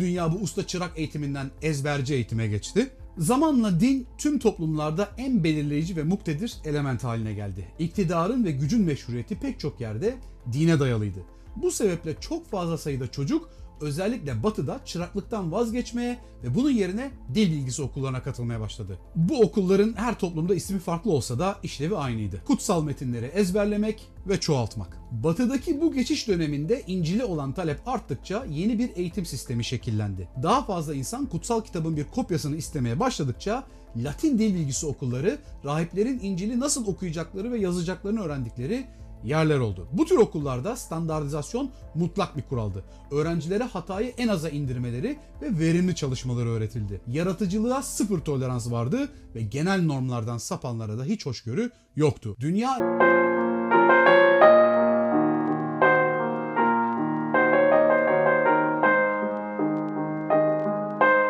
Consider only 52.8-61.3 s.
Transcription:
52.80 54.38 A#2 medium
52.80 52.99 F3 soft
52.80 53.37 A#3 soft
52.80 53.02 C#5 medium
53.00 53.33 F3 soft
53.00 53.34 C#4 soft
53.00 53.34 F4 soft
53.00 53.72 C5 medium
53.37 53.93 A#3 soft
53.71 54.04 F3 soft
53.71 54.04 C#4 soft
53.71 54.04 F4 soft
53.71 53.89 A#4 medium
53.89 54.07 C5 medium
54.06 54.41 F3 medium
54.06 54.41 C#5 loud
54.41 56.55 A#2 medium
54.41 55.83 D#5 loud
54.76 55.33 A#3 soft
55.11 55.43 D#3 soft
55.11 55.43 D#4 soft
55.11 55.43 F#4 soft
55.48 55.80 D#3 soft
55.82 56.16 D#3 soft
55.82 56.16 D#4 soft
55.82 56.16 F#4 soft
55.82 56.58 C5 medium
56.19 56.81 A#3 soft
56.56 58.81 A#2 medium
56.56 57.34 A#4 medium
56.97 57.34 D#3 soft
57.34 57.69 D#3 soft
57.34 57.69 D#4 soft
57.34 57.69 F#4 soft
57.34 57.53 C5 medium
57.53 57.72 C#5 medium
57.72 58.32 A#3 soft
57.72 57.90 D#5 medium
57.90 58.09 C5 medium
58.07 58.43 D#3 soft
58.07 58.44 D#4 soft
58.07 58.44 F#4 soft
58.07 58.27 C#5 medium
58.26 58.46 C5 medium
58.45 58.85 D#3 soft
58.45 58.84 A#4 medium
58.83 60.97 G#2 soft
58.83 60.30 C5 medium
59.22 59.80 G#3 soft
59.58 59.91 D#3 soft
59.58 59.92 D#4 soft
59.58 59.92 G#4 soft
59.96 60.30 D#3 soft
60.30 60.63 D#3 soft
60.30 60.63 D#4 soft
60.30 60.64 G#4 soft
60.30 61.01 D#5 medium
60.65 61.22 G#3 soft
61.01 61.29 G#2 soft
61.01 61.29 C5 medium

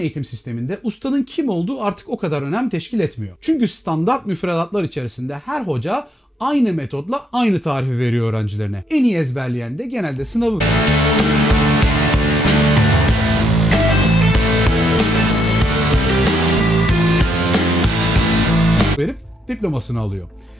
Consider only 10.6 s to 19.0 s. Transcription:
10.60 10.78 A1 loud
10.60 11.16 D3 loud
10.60 11.17 A3 loud
10.60 11.18 D4 loud
10.60 11.79 A4 medium
10.87 11.10 D2 medium
10.87 ride medium
11.17 11.41 D2 loud
11.17 11.48 D3 medium
11.17 11.48 A3 loud
11.17 11.48 D4 loud
11.17 snare loud
11.17 ride loud
11.49 11.72 D2 medium
11.49 11.79 D3 loud
11.49 11.80 A3 loud
11.49 11.81 D4 loud
11.49 kick medium
11.49 ride medium
11.81 12.04 D2 loud
11.81 12.43 D3 medium
11.81 12.44 A3 medium
11.81 12.44 D4 loud
11.81 kick loud
11.81 ride loud
12.13 12.36 D2 medium
12.13 kick medium
12.13 ride medium
12.44 12.89 D2 medium
12.44 12.75 D3 medium
12.44 12.75 A3 loud
12.44 12.76 D4 loud
12.44 snare medium
12.76 13.06 D3 medium
12.76 13.06 A3 loud
12.76 13.07 D4 loud
12.76 mid tom loud
12.93 floor tom loud
13.07 13.38 A1 loud
13.07 13.38 A2 loud
13.07 13.39 E3 loud
13.07 13.39 A3 loud
13.07 kick loud
13.07 crash medium
13.39 13.69 A1 medium
13.39 13.65 A2 medium
13.39 13.65 E3 medium
13.70 14.01 G1 loud
13.70 14.02 G2 loud
13.70 14.02 D3 medium
13.70 14.02 G3 loud
13.70 13.88 E5 medium
13.70 snare loud
13.70 crash medium
13.90 14.20 C5 loud
13.90 snare soft
14.03 14.33 A1 medium
14.03 14.29 A2 medium
14.03 14.29 E3 medium
14.22 15.13 A4 medium
14.34 14.64 A1 medium
14.34 14.65 A2 medium
14.34 14.65 E3 medium
14.34 14.66 A3 medium
14.34 kick medium
14.34 crash medium
14.66 14.96 E2 medium
14.66 14.96 E3 medium
14.66 14.97 B3 loud
14.66 14.97 E4 medium
14.66 kick loud
14.97 15.28 A1 loud
14.97 15.28 A2 loud
14.97 15.28 E3 loud
14.97 15.29 A3 loud
14.97 snare loud
14.97 crash medium
15.16 16.08 A4 medium
15.29 15.59 A1 medium
15.29 15.55 A2 medium
15.29 15.55 E3 medium
15.47 snare soft
15.60 15.91 D2 loud
15.60 15.92 D3 loud
15.60 15.92 A3 loud
15.60 15.93 D4 loud
15.60 kick loud
15.60 crash medium
15.92 16.23 C2 loud
15.92 16.24 C3 medium
15.92 16.24 G3 medium
15.92 16.24 C4 loud
15.92 kick loud
16.10 16.87 G4 medium
16.24 16.54 E2 medium
16.24 16.56 E3 loud
16.24 16.56 B3 loud
16.24 16.56 E4 loud
16.24 snare loud
16.24 crash medium
16.43 snare soft
16.56 16.86 A1 medium
16.56 16.82 A2 medium
16.56 16.82 E3 medium
16.88 17.19 A1 medium
16.88 17.14 A2 medium
16.88 17.14 E3 medium
16.88 17.20 F4 loud
16.88 kick medium
16.88 crash medium
17.18 17.80 F2 medium
17.18 17.82 F3 medium
17.18 17.82 C4 medium
17.18 17.82 F4 loud
17.18 kick loud
17.53 snare loud
17.53 crash medium
17.83 18.14 A1 medium
17.83 18.14 A2 loud
17.83 18.14 E3 loud
17.83 18.14 A3 medium
17.83 kick loud
17.83 crash loud
18.02 snare soft
18.15 18.45 A1 loud
18.15 18.45 A2 loud
18.15 18.45 E3 loud
18.15 18.47 A3 loud
18.15 kick medium
18.15 crash medium
18.46 18.76 A1 medium
18.46 18.72 A2 medium
18.46 18.72 E3 medium
18.77 18.97 G1 loud
18.77 18.97 G2 medium
18.77 18.97 D3 loud
18.77 18.97 G3 loud
18.77 snare loud
18.77 crash medium

